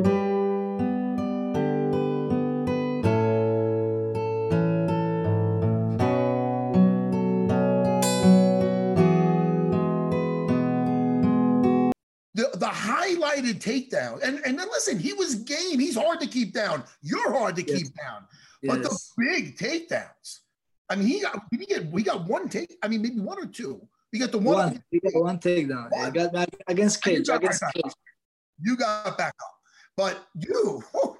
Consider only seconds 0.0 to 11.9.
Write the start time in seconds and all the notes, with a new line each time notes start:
0.04 G3 G4 B4
0.79 B3
1.18 D5
1.54 D3 G4
1.93 B4
2.30 B3
2.67 B4
3.03 A2 C#4 E4 A4
4.15 A4
4.50 E3 C#4
4.88 A4
5.24 G#2
5.62 A2
5.99 B2 C#4 F#4 B4
6.74 F#3
7.12 A4
7.49 B2 C#4
7.85 G#4
8.02 B4
8.23 F#3
8.61 F#4
8.96 E3 B3 F#4 G#4
9.72 G#3
10.12 B4
10.48 B2 B3
10.86 G#4
11.23 G#3
11.63 F#4